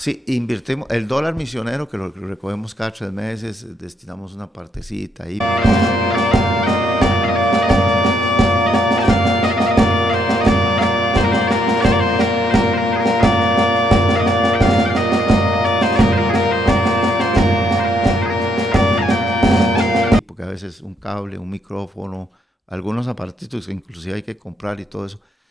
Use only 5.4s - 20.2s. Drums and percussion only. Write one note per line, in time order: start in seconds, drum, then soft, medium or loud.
5.64 concert bass drum medium
5.64 snare loud
5.82 snare medium
6.17 snare medium
6.34 concert bass drum medium
6.34 snare loud
6.67 snare medium
7.02 concert bass drum medium
7.02 snare loud
7.53 snare medium
7.70 concert bass drum medium
7.70 snare loud
7.87 snare soft
8.05 snare medium
8.22 snare soft
8.39 concert bass drum medium
8.39 snare loud
8.74 snare medium
8.91 snare medium
9.08 concert bass drum medium
9.08 snare loud
9.25 snare medium
9.43 snare medium
9.60 snare medium
9.77 concert bass drum medium
9.77 snare loud
10.12 snare soft
10.29 snare medium
10.46 concert bass drum medium
10.46 snare loud
10.81 snare medium
11.16 concert bass drum medium
11.16 snare loud
11.33 snare medium
11.51 snare medium
11.68 snare medium
11.85 concert bass drum medium
11.85 snare loud
12.19 snare medium
12.54 concert bass drum medium
12.54 snare loud
13.06 snare medium
13.23 concert bass drum medium
13.23 snare loud
13.41 snare soft
13.57 snare medium
13.75 snare soft
13.91 concert bass drum medium
13.91 snare loud
14.09 snare medium
14.26 snare medium
14.44 snare medium
14.61 concert bass drum medium
14.61 snare loud
14.78 snare medium
14.95 snare medium
15.12 snare medium
15.30 concert bass drum medium
15.30 snare loud
15.64 snare soft
15.81 snare medium
15.99 concert bass drum medium
15.99 snare loud
16.34 snare medium
16.68 concert bass drum medium
16.68 snare loud
16.85 snare medium
17.03 snare medium
17.20 snare medium
17.36 concert bass drum medium
17.36 snare loud
17.71 snare medium
18.06 concert bass drum medium
18.06 snare loud
18.40 snare soft
18.58 snare medium
18.74 concert bass drum medium
18.74 snare loud
18.92 snare soft
19.09 snare medium
19.26 snare soft
19.43 concert bass drum medium
19.43 snare loud
19.60 snare medium
19.77 snare medium
19.95 snare medium
20.12 concert bass drum medium
20.12 snare loud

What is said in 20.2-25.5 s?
porque a veces un cable, un micrófono, algunos aparatitos que inclusive hay que comprar y todo eso.